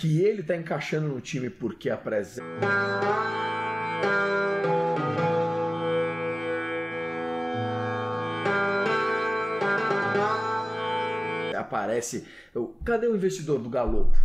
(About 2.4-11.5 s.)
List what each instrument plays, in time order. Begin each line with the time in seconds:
Already playing: tanpura E2 A2 E3
2.56 tanpura A2
2.62 sitar G3
3.02 sitar A3
3.17 tanpura E3
3.80 tanpura E3
4.03 sitar G3
4.42 tanpura E2
4.64 sitar E3
4.96 sitar D3
5.04 tanpura A2
5.18 sitar E3
5.65 tanpura E3
6.28 tanpura E3
6.90 tanpura E2
7.53 tanpura A2
8.13 tanpura E3
8.45 sitar G3
8.76 tanpura E3
8.86 sitar A3
9.39 tanpura E2
9.61 sitar G3
9.78 sitar A3
9.90 sitar G3
10.01 tanpura A2, sitar G3
10.15 sitar A3
10.62 tanpura E3
11.23 tanpura E3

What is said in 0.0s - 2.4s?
que ele tá encaixando no time porque aparece.